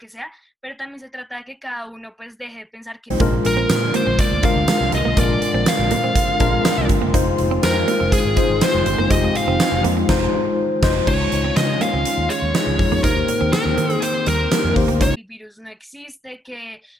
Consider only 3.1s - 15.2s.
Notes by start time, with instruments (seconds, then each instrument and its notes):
Already playing: tine electric piano G#3 D#4 F4 C5 G5, analog synth pad G#3
3.20 fingered electric bass A#1, analog synth pad D3 A#3 F4, tine electric piano G#3 D4 F4 A#4, clean electric guitar A#3, kick, closed hi-hat
3.45 fingered electric bass A#1, lead electric guitar A#4, muted clean electric guitar stroke, closed hi-hat
3.57 clean electric guitar C4
3.69 fingered electric bass A#2, muted clean electric guitar stroke, snare, closed hi-hat, tambourine
3.94 clean electric guitar A#3, lead electric guitar C5, closed hi-hat
4.07 fingered electric bass A#1, clean electric guitar C4
4.19 lead electric guitar D5, kick, closed hi-hat
4.32 fingered electric bass D2
4.43 tine electric piano G#3 D4 F4 A#4, clean electric guitar G#3, lead electric guitar F5, kick, closed hi-hat
4.56 fingered electric bass D2
4.68 clean electric guitar G#3, snare, closed hi-hat, tambourine
4.81 fingered electric bass C2
4.92 fingered electric bass C2, lead electric guitar D#5, muted clean electric guitar stroke, closed hi-hat
5.05 fingered electric bass B1, clean electric guitar A#3
5.16 fingered electric bass A#1, tine electric piano G#3 D4 F4 A#4, clean electric guitar A#3, analog synth pad C4, lead electric guitar D5, kick, closed hi-hat
5.42 muted clean electric guitar stroke, closed hi-hat
5.54 fingered electric bass A#1, clean electric guitar C4
5.66 lead electric guitar F5, muted clean electric guitar stroke, snare, closed hi-hat, tambourine
5.79 fingered electric bass A#1
5.91 fingered electric bass A#2, clean electric guitar A#3, closed hi-hat
6.04 clean electric guitar C4
6.16 kick, closed hi-hat
6.40 fingered electric bass A#1, tine electric piano G#3 D4 F4 A#4, clean electric guitar G#3, kick, closed hi-hat
6.65 clean electric guitar G#3, snare, closed hi-hat, tambourine
6.78 fingered electric bass C2
6.89 fingered electric bass G1, muted clean electric guitar stroke, kick, closed hi-hat
7.02 fingered electric bass F#1, clean electric guitar A#3
7.13 fingered electric bass F1, analog synth pad D#3 G#3, tine electric piano G#3 D#4 F4 C5, clean electric guitar G#3, kick, closed hi-hat
7.38 fingered electric bass F1, muted clean electric guitar stroke, closed hi-hat
7.51 clean electric guitar C4
7.63 fingered electric bass F2, lead electric guitar A#4, muted clean electric guitar stroke, snare, closed hi-hat, tambourine
7.88 clean electric guitar A#3, closed hi-hat
8.00 fingered electric bass F1, clean electric guitar C4
8.12 lead electric guitar G#4, kick, closed hi-hat
8.25 fingered electric bass G#1
8.36 tine electric piano G#3 D#4 F4 C5, clean electric guitar G#3, kick, closed hi-hat
8.50 fingered electric bass G#1
8.61 clean electric guitar G#3, lead electric guitar C5, snare, closed hi-hat, tambourine
8.74 fingered electric bass F1
8.86 fingered electric bass G1, muted clean electric guitar stroke, closed hi-hat
8.98 fingered electric bass F#1, clean electric guitar A#3
9.11 fingered electric bass F1, tine electric piano G#3 D#4 F4 G4, clean electric guitar G#3, lead electric guitar D#5, kick, closed hi-hat
9.35 lead electric guitar F5, muted clean electric guitar stroke, closed hi-hat
9.47 fingered electric bass F1, clean electric guitar C4
9.60 muted clean electric guitar stroke, snare, closed hi-hat, tambourine
9.72 fingered electric bass F1
9.84 fingered electric bass F2, clean electric guitar A#3, closed hi-hat
9.97 clean electric guitar C4
10.09 fingered electric bass F1, tine electric piano G#3 D#4 F4 C5, kick, snare, crash
10.83 fingered electric bass F1, tine electric piano C5 D#5, kick, snare, crash
11.07 fingered electric bass C#2, analog synth pad D#3 G#3 C#4 F4, tine electric piano G#3 D#4 F4 C#5, clean electric guitar C#4, lead electric guitar C#5, kick, crash
11.32 fingered electric bass C#2, muted clean electric guitar stroke, closed hi-hat
11.44 clean electric guitar C4
11.56 fingered electric bass C#3, lead electric guitar D#5, muted clean electric guitar stroke, snare, closed hi-hat
11.81 clean electric guitar A#3, lead electric guitar F5, closed hi-hat
11.93 fingered electric bass C#2, clean electric guitar C4
12.05 closed hi-hat
12.18 fingered electric bass D#2
12.30 clean electric guitar G#3, lead electric guitar C#5, closed hi-hat
12.42 fingered electric bass D#2
12.54 tine electric piano G#3 D#4 F4 G#4, clean electric guitar G#3, snare, closed hi-hat
12.67 fingered electric bass C#2
12.79 fingered electric bass F2, tine electric piano G#3 D#4 F4 C#5, muted clean electric guitar stroke, kick, open hi-hat
12.91 fingered electric bass E2, clean electric guitar A#3
13.03 fingered electric bass D#2, tine electric piano A#3 D#4 G4 C5, analog synth pad A#3 C4 G4, clean electric guitar D#4, lead electric guitar A#4, kick, closed hi-hat
13.28 muted clean electric guitar stroke, closed hi-hat
13.41 fingered electric bass D#2, clean electric guitar C4
13.53 lead electric guitar A#4, muted clean electric guitar stroke, snare, closed hi-hat
13.65 fingered electric bass D#2
13.78 fingered electric bass D#3, clean electric guitar A#3, closed hi-hat
13.90 clean electric guitar C4, closed hi-hat
14.02 lead electric guitar C5, closed hi-hat
14.26 fingered electric bass D#2, clean electric guitar G3, lead electric guitar A#4, closed hi-hat
14.51 clean electric guitar G3, tine electric piano A#3 D#4 G4 A#4, snare, closed hi-hat
14.64 fingered electric bass F2
14.75 fingered electric bass D#2, tine electric piano A#3 D#4 G4 C5, muted clean electric guitar stroke, kick, open hi-hat
14.88 fingered electric bass D2, clean electric guitar A#3, closed hi-hat
15.00 fingered electric bass C#2, tine electric piano G#3 D#4 F4 C#5, analog synth pad G#3 C#4 F4, clean electric guitar C#4, lead electric guitar C#5, kick, closed hi-hat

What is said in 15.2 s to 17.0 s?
el virus no existe, que,